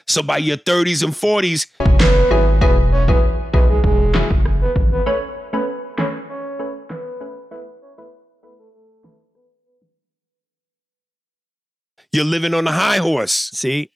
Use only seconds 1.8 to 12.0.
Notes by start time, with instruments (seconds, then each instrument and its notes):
1.86 sub bass F#1, kick
2.00 soft synth lead B4, cross-stick, snare, clap
2.31 sub bass G#1, synth stab F#3 E4 G#4
2.61 sub bass E1, synth stab F#3 E4 G#4, soft synth lead B4, kick
2.92 soft synth lead C#5
3.08 synth stab F#3 E4 G#4, soft synth lead B4, kick
3.53 sub bass B1, synth stab F#3 E4 G#4, soft synth lead B4, kick
3.70 soft synth lead G#4
3.84 sub bass E1, soft synth lead G#4, kick
4.14 synth stab F#3 E4 G#4, snare, clap
4.31 sub bass F#1, kick
4.45 cross-stick
4.62 soft synth lead B4
4.76 sub bass G#1, kick
4.92 soft synth lead B4
5.06 synth stab A3 C#4 B4, soft synth lead C#5
5.53 synth stab A3 C#4 B4, soft synth lead B4
5.98 synth stab A3 C#4 B4, soft synth lead C#5, snare, clap
6.29 soft synth lead C#5
6.59 synth stab A3 C#4 B4
6.90 soft synth lead B4, cross-stick, snare, clap
7.20 synth stab A3 C#4 B4
7.51 synth stab A3 E4 B4, soft synth lead B4
7.82 soft synth lead C#5
7.98 synth stab A3 E4 B4, soft synth lead B4
8.43 synth stab A3 E4 B4, soft synth lead B4
8.59 soft synth lead A4
8.73 soft synth lead A4
9.04 synth stab A3 E4 B4, snare, clap
9.35 soft synth lead B4, cross-stick
9.65 soft synth lead B4
9.82 snare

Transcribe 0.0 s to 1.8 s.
So by your 30s and 40s,